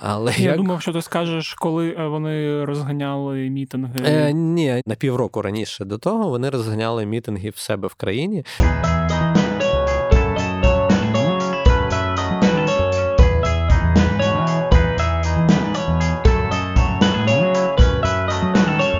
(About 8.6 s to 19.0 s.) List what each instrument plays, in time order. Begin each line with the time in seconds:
Already playing: fingered electric bass E2
8.60 clean electric guitar E2 E3 D#4 G#4 B4
8.83 fingered electric bass E2, clean electric guitar E5, closed hi-hat
8.88 clean electric guitar G#4
9.09 clean electric guitar E3 D#4 D#5, closed hi-hat
9.21 fingered electric bass E3
9.35 clean electric guitar B4, snare, closed hi-hat
9.48 fingered electric bass G#2
9.60 clean electric guitar B2 C#5, closed hi-hat
9.73 fingered electric bass C#2
9.87 clean electric guitar G#4, closed hi-hat
10.11 fingered electric bass F#2, clean electric guitar F#2 F#3 A3 A4, kick, closed hi-hat
10.16 clean electric guitar E4 A4
10.36 fingered electric bass F#2, clean electric guitar A4 D#5, closed hi-hat
10.63 clean electric guitar F#3 A3 C#5, kick, closed hi-hat
10.75 fingered electric bass F#2
10.89 clean electric guitar F#4 B4, snare, closed hi-hat
11.00 fingered electric bass A2, clean electric guitar G#4
11.15 clean electric guitar C#3 C#5, closed hi-hat
11.27 fingered electric bass F#3
11.40 clean electric guitar C#4, closed hi-hat
11.53 clean electric guitar E4
11.65 fingered electric bass F#2, clean electric guitar F#2 F#3 A3 B4, kick, closed hi-hat
11.69 clean electric guitar C#4 B4
11.90 fingered electric bass F#2, clean electric guitar B4 E5, closed hi-hat
12.17 clean electric guitar F#3 A3 D#5, closed hi-hat
12.31 fingered electric bass F#3
12.42 clean electric guitar F#4 B4, snare, closed hi-hat
12.55 fingered electric bass D#3, clean electric guitar A4
12.67 clean electric guitar F#2 C#5, closed hi-hat
12.79 fingered electric bass F#2
12.92 closed hi-hat
12.98 clean electric guitar C#4
13.18 fingered electric bass E2, clean electric guitar E2 B4, kick, closed hi-hat
13.23 clean electric guitar G#4
13.43 fingered electric bass E2, clean electric guitar G#4 E5, closed hi-hat
13.69 clean electric guitar E3 D#4 D#5, kick, closed hi-hat
13.83 fingered electric bass E2
13.95 clean electric guitar B4, snare, closed hi-hat
14.06 fingered electric bass G#2
14.20 clean electric guitar B2 C#5, closed hi-hat
14.34 fingered electric bass E3
14.47 clean electric guitar G#4, closed hi-hat
14.71 fingered electric bass E2, clean electric guitar E2 E3 D#4 G#4 B4, kick, closed hi-hat
14.97 fingered electric bass E2, clean electric guitar G#4 E5, closed hi-hat
15.23 clean electric guitar E3 D#4 D#5, closed hi-hat
15.36 fingered electric bass E3
15.49 clean electric guitar B4, snare, closed hi-hat
15.62 fingered electric bass G#2
15.74 clean electric guitar B2 C#5, closed hi-hat
15.88 fingered electric bass E2
16.00 clean electric guitar G#4, closed hi-hat
16.25 fingered electric bass F#2, clean electric guitar F#2 F#3 A3 E4 A4, kick, closed hi-hat
16.51 fingered electric bass F#2, clean electric guitar A4 D#5, closed hi-hat
16.76 clean electric guitar F#3 A3 C#5, kick, closed hi-hat
16.89 fingered electric bass F#2
17.01 clean electric guitar F#4 B4, snare, closed hi-hat
17.14 fingered electric bass A2, clean electric guitar G#4
17.27 clean electric guitar C#3 C#5, closed hi-hat
17.41 fingered electric bass F#3
17.54 clean electric guitar E4, closed hi-hat
17.78 fingered electric bass F#2, clean electric guitar F#2 C#4 B4, kick, closed hi-hat
18.03 fingered electric bass F#2, clean electric guitar B4 E5, closed hi-hat
18.28 clean electric guitar F#3 A3 D#5, closed hi-hat
18.42 fingered electric bass F#3
18.54 clean electric guitar F#4 B4, snare, closed hi-hat
18.67 fingered electric bass D#3, clean electric guitar A4
18.79 clean electric guitar F#2 C#5, closed hi-hat
18.93 fingered electric bass F#2